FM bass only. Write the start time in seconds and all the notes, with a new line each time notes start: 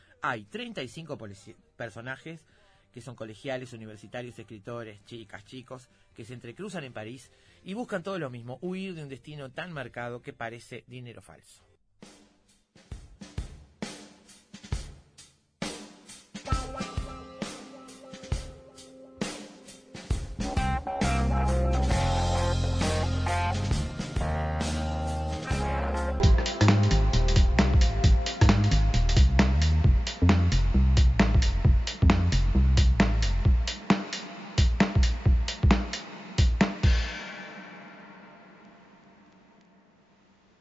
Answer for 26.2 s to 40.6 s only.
26.23 G#1
26.61 G#2
26.91 G#1
27.13 D#1
27.51 C2
27.81 G#1
28.04 G#1
28.41 G#2
28.71 G#1
28.94 D#1
29.16 C2
29.54 D#2
29.84 F1
30.22 F2
30.52 F1
30.74 C2
31.12 A1
31.42 F1
31.65 F1
32.02 F2
32.32 F1
32.55 C2
32.92 A1
33.22 F1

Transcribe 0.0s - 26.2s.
Hay 35 polici- personajes que son colegiales, universitarios, escritores, chicas, chicos, que se entrecruzan en París y buscan todo lo mismo, huir de un destino tan marcado que parece dinero falso.